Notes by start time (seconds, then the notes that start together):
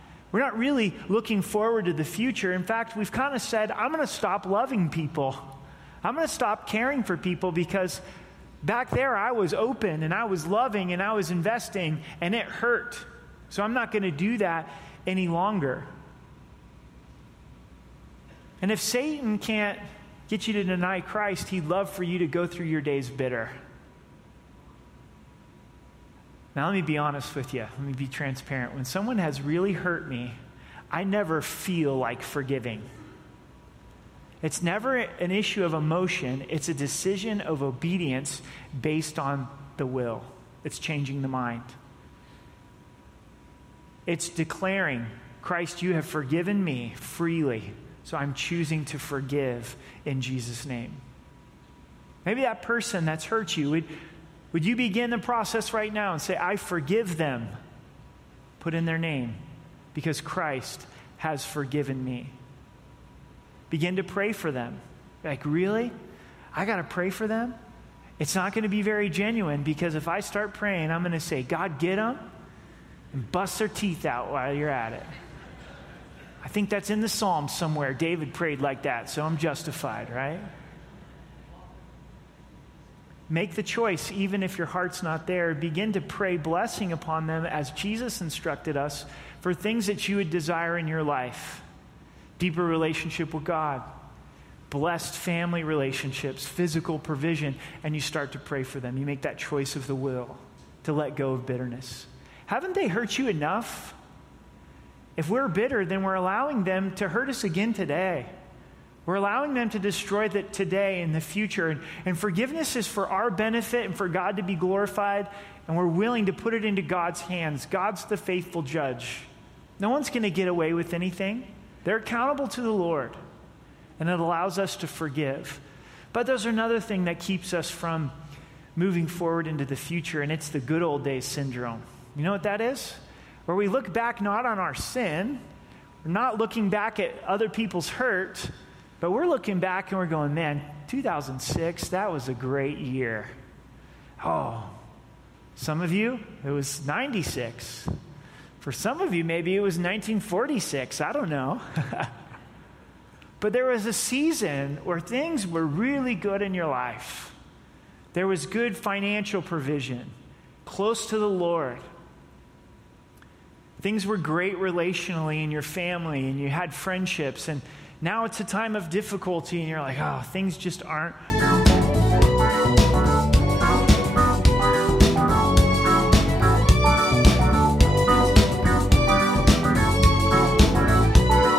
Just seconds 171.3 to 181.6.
Already playing: F#3 C#4 E4 A4 A5
171.38 E1 E3 A3 C#4 F#4, open hi-hat, muted conga
171.54 muted clean electric guitar stroke, closed hi-hat
171.65 F#1 E3 A3, kick, snare, closed hi-hat, muted conga
171.69 C#4 F#4
171.81 C#4 C#5, muted clean electric guitar stroke, closed hi-hat, high conga
171.88 D4 D5
171.94 A1 E4 E5, muted clean electric guitar stroke, open hi-hat, muted conga, low conga
172.01 F#4 F#5
172.09 E3 A3 C#4 F#4 G4 G5, closed hi-hat
172.15 A4 A5
172.21 B1 A3 B3 D4 B4 B5, kick, closed hi-hat
172.25 muted clean electric guitar stroke
172.38 F#3 A3 D4 A4, closed hi-hat
172.50 F#3 A3 D4, open hi-hat
172.54 F#4
172.65 B2, muted clean electric guitar stroke, closed hi-hat, high conga
172.77 B1, muted clean electric guitar stroke, kick, snare, closed hi-hat
172.93 F#3 A3 D4 F#4, closed hi-hat, high conga
173.04 D2 F#3 A3 D4 A4, open hi-hat, muted conga, low conga
173.21 muted clean electric guitar stroke, closed hi-hat
173.31 G1 G3 F#4 B4 C#5 C#6, kick, closed hi-hat, muted conga
173.49 muted clean electric guitar stroke, closed hi-hat
173.60 F#1 F#3 B3 D4 F#4, open hi-hat
173.76 muted clean electric guitar stroke, closed hi-hat
173.88 kick, snare, closed hi-hat
174.04 muted clean electric guitar stroke, closed hi-hat, high conga
174.16 F#1 F#3 B3 D4 F#4, open hi-hat, low conga
174.33 muted clean electric guitar stroke, closed hi-hat
174.45 E1 E3 B3 G4 B4 B5, muted clean electric guitar stroke, kick, closed hi-hat
174.60 E3 B3 D4 G4, closed hi-hat
174.72 E3 B3 D4 G4, open hi-hat, muted conga
174.88 E1, muted clean electric guitar stroke, closed hi-hat, high conga
175.00 E2, muted clean electric guitar stroke, kick, snare, closed hi-hat, muted conga
175.16 E3 B3 D4 G4, closed hi-hat, high conga
175.28 F#1 E3 F#3 A3 C#4 E4 A4 C#5 C#6, open hi-hat, muted conga, low conga
175.44 muted clean electric guitar stroke, closed hi-hat
175.57 kick, closed hi-hat
175.72 muted clean electric guitar stroke, closed hi-hat
175.84 E1 E3 A3 C#4 F#4, open hi-hat
176.01 muted clean electric guitar stroke, closed hi-hat
176.12 F#1, muted clean electric guitar stroke, kick, snare, closed hi-hat, muted conga
176.28 E4 E5, muted clean electric guitar stroke, closed hi-hat, high conga
176.34 F#4 F#5
176.40 A1 E3 A3 C#4 F#4 G4 G5, open hi-hat, muted conga, low conga
176.49 A4 A5
176.56 B4 B5, muted clean electric guitar stroke, closed hi-hat
176.61 C#5 C#6
176.68 B1 A3 B3 D4 D5 D6, muted clean electric guitar stroke, kick, closed hi-hat
176.84 F#3 A3 D4 A4, closed hi-hat
176.96 F#3 A3 D4 F#4, open hi-hat, muted conga
177.11 B2, muted clean electric guitar stroke, closed hi-hat, high conga
177.23 B1, muted clean electric guitar stroke, kick, closed hi-hat, muted conga
177.27 snare
177.39 F#3 A3 D4 F#4, closed hi-hat, high conga
177.51 D2 F#3 A3 D4 A4, open hi-hat, low conga
177.69 muted clean electric guitar stroke, closed hi-hat
177.79 G1 G3 F#4 B4 B5, kick, closed hi-hat
177.96 muted clean electric guitar stroke, closed hi-hat
178.07 F#1 F#3 B3 D4 F#4, open hi-hat
178.23 muted clean electric guitar stroke, closed hi-hat
178.36 kick, snare, closed hi-hat, muted conga
178.50 muted clean electric guitar stroke, closed hi-hat, high conga
178.63 F#1 F#3 B3 D4 F#4, open hi-hat, muted conga, low conga
178.79 muted clean electric guitar stroke, closed hi-hat
178.92 E1 E3 B3 G4 D5 D6, muted clean electric guitar stroke, kick, closed hi-hat
179.08 G3 B3 D4 G4, closed hi-hat
179.19 G3 B3 D4 G4, open hi-hat, muted conga
179.35 E1, muted clean electric guitar stroke, closed hi-hat, high conga
179.47 E2, muted clean electric guitar stroke, kick, snare, closed hi-hat, muted conga
179.63 G3 B3 D4 G4, closed hi-hat, high conga
179.75 F#1 E3 F#3 A3 C#4 E4 A4 C#5 C#6, open hi-hat, low conga
179.91 muted clean electric guitar stroke, closed hi-hat
180.03 kick, closed hi-hat, muted conga
180.19 muted clean electric guitar stroke, closed hi-hat
180.31 E1 E3 A3 C#4 F#4, open hi-hat, muted conga
180.46 muted clean electric guitar stroke, closed hi-hat
180.59 F#1, muted clean electric guitar stroke, kick, snare, closed hi-hat, muted conga
180.67 B3 B4
180.74 E3 A3 C#4 F#4 C#5, closed hi-hat, high conga
180.81 D4 D5
180.87 A1 E3 A3 C#4 E4 F#4 E5, open hi-hat, muted conga, low conga
180.94 F#4 F#5
181.02 G4 G5, muted clean electric guitar stroke, closed hi-hat
181.08 A4 A5
181.14 B1 A3 B3 D4 B4 B5, muted clean electric guitar stroke, kick, closed hi-hat
181.30 F#3 A3 D4 A4, closed hi-hat
181.43 F#3 A3 D4 F#4, open hi-hat, muted conga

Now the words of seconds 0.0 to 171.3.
We're not really looking forward to the future. In fact, we've kind of said, I'm going to stop loving people. I'm going to stop caring for people because back there I was open and I was loving and I was investing and it hurt. So I'm not going to do that any longer. And if Satan can't get you to deny Christ, he'd love for you to go through your days bitter. Now, let me be honest with you. Let me be transparent. When someone has really hurt me, I never feel like forgiving. It's never an issue of emotion, it's a decision of obedience based on the will. It's changing the mind. It's declaring, Christ, you have forgiven me freely, so I'm choosing to forgive in Jesus' name. Maybe that person that's hurt you would would you begin the process right now and say, I forgive them? Put in their name because Christ has forgiven me. Begin to pray for them. Like, really? I got to pray for them? It's not going to be very genuine because if I start praying, I'm going to say, God, get them and bust their teeth out while you're at it. I think that's in the Psalms somewhere. David prayed like that, so I'm justified, right? Make the choice, even if your heart's not there. Begin to pray blessing upon them as Jesus instructed us for things that you would desire in your life deeper relationship with God, blessed family relationships, physical provision, and you start to pray for them. You make that choice of the will to let go of bitterness. Haven't they hurt you enough? If we're bitter, then we're allowing them to hurt us again today. We're allowing them to destroy that today and the future. And, and forgiveness is for our benefit and for God to be glorified. And we're willing to put it into God's hands. God's the faithful judge. No one's going to get away with anything. They're accountable to the Lord. And it allows us to forgive. But there's another thing that keeps us from moving forward into the future, and it's the good old days syndrome. You know what that is? Where we look back not on our sin, we're not looking back at other people's hurt, but we're looking back and we're going, man, 2006, that was a great year. Oh, some of you, it was 96. For some of you, maybe it was 1946. I don't know. but there was a season where things were really good in your life. There was good financial provision, close to the Lord. Things were great relationally in your family, and you had friendships, and now it's a time of difficulty, and you're like, oh, things just aren't